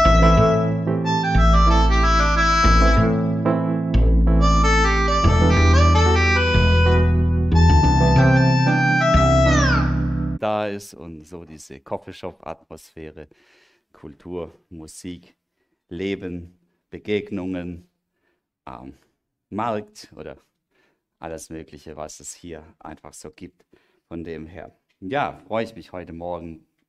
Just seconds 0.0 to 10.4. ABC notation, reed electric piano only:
X:1
M:4/4
L:1/16
Q:"Swing 16ths" 1/4=92
K:Ador
V:1 name="Reed electric piano"
[E,A,CE] [E,A,CE]4 [E,A,CG]4- [E,A,CG] [E,A,CE]6 | [E,A,CE] [E,A,CE]4 [E,A,CE]4- [E,A,CE] [E,A,CE]6 | [E,G,B,E] [E,G,B,D]4 [E,G,B,F]4- [E,G,B,F] [E,G,B,F]6 | [E,G,B,D] [E,G,B,E]4 [E,G,B,D]4- [E,G,B,D] [E,G,B,D]6 |]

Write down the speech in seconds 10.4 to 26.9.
da ist und so diese Coffeeshop-Atmosphäre, Kultur, Musik, Leben, Begegnungen, ähm, Markt oder alles Mögliche, was es hier einfach so gibt. Von dem her, ja, freue ich mich heute Morgen